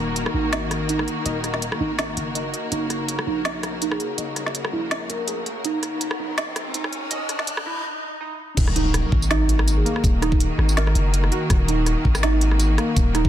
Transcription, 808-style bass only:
Already playing: D#1
0.34 G#1
1.25 D#1
1.80 G#1
2.17 F#1
2.72 F#1
3.27 A#1
4.18 F#1
4.73 A#1
5.10 A#1
5.64 F#1
6.19 A#1
7.11 F#1
7.66 A#1
8.57 D#1
9.12 G#1
10.04 D#1
10.58 G#1
10.95 F#1
11.50 D#1
12.05 G#1
12.96 D#1

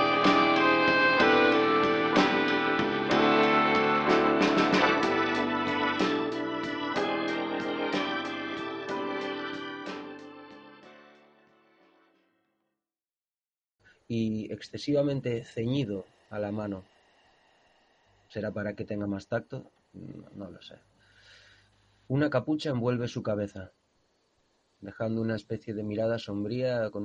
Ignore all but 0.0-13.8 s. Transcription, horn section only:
Already playing: G4 G#4 D5
0.25 D5
0.57 G4 G#4 C5
1.21 D4 G4 B4
1.53 G4 A4 D5
2.17 D4 G4 B4
3.13 C4 F#4 A4

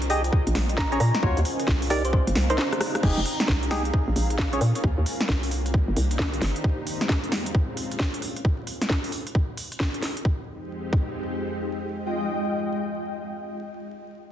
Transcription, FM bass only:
Already playing: C2
0.47 A#1
0.55 A#1
1.00 A#2
1.23 D#2
1.37 D#2
1.68 C2
2.27 G1
2.36 C2
3.03 F1
3.18 F1
3.49 C2
4.08 A#1
4.16 A#1
4.61 A#2
4.84 D#2
4.98 D#2
5.29 C2
5.88 G1
5.97 C2
6.42 G1

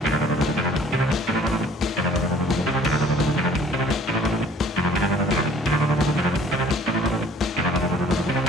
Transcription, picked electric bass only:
0.07 D1
0.58 F1
0.76 D1
0.94 C2
1.12 muted picked electric bass stroke
1.31 A1
1.65 muted picked electric bass stroke
1.99 F1
2.68 C2
2.85 D1
3.38 F1
3.56 D1
3.72 C2
3.91 muted picked electric bass stroke
4.09 A1
4.43 muted picked electric bass stroke
4.78 F1
4.95 G1
5.31 D1
5.46 D1
5.66 D1
6.17 F1
6.36 D1
6.52 C2
6.71 muted picked electric bass stroke
6.88 A1
7.23 muted picked electric bass stroke
7.57 F1
8.28 C2

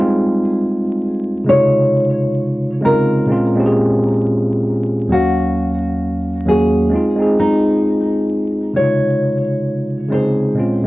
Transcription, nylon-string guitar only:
Already playing: G#4
1.49 C#5
2.85 A#4
5.12 F#4
6.48 G#4
7.40 D#4
8.76 C#5
10.12 C5

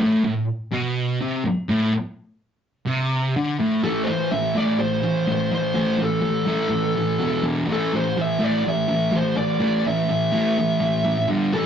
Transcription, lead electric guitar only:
3.84 A4
4.04 C5
4.31 E5
4.57 D5
4.80 C5
5.32 C5
5.54 C5
6.03 A4
7.72 A4
7.95 C5
8.21 E5
8.44 D5
8.69 E5
9.16 C5
9.37 D5
9.87 E5
11.53 A4

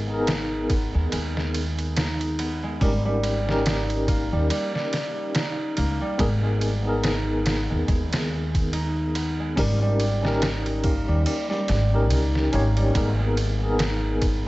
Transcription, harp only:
Already playing: G#3
0.28 D#4
0.70 B3
0.94 G#3
1.12 G#3
1.36 G#3
1.96 D#4
2.39 B3
2.63 G#3
2.81 G3
3.05 G3
3.66 D#4
4.08 A#3
4.32 G3
4.51 G3
4.75 G3
5.35 D#4
5.77 A#3
6.01 G3
6.19 G#3
6.44 G#3
7.04 D#4
7.45 B3
7.70 G#3
7.88 G#3
8.12 G#3
8.73 D#4
9.15 B3
9.40 G#3
9.57 G3
9.82 G3
10.42 D#4
10.84 A#3
11.08 G3
11.26 G3
11.50 G3
12.10 D#4
12.53 A#3
12.77 G3
12.95 G#3
13.19 G#3
13.80 D#4
14.22 B3

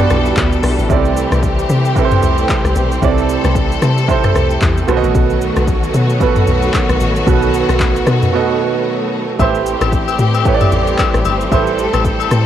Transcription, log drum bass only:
0.10 B1
0.37 D2
0.63 B1
0.79 A1
0.90 C2
1.32 C2
1.70 C3
2.23 C2
2.65 C2
2.76 B1
3.02 C2
3.44 C2
3.82 C3
4.35 C2
4.62 E2
4.88 B1
5.03 A1
5.15 B1
5.57 B1
5.94 B2
6.47 B1
6.89 B1
7.00 A1
7.27 B1
7.69 B1
8.07 B2
9.40 A1
9.81 A1
10.19 A2
10.72 A1
11.14 A1
11.25 G1
11.52 A1
11.94 A1
12.31 A2

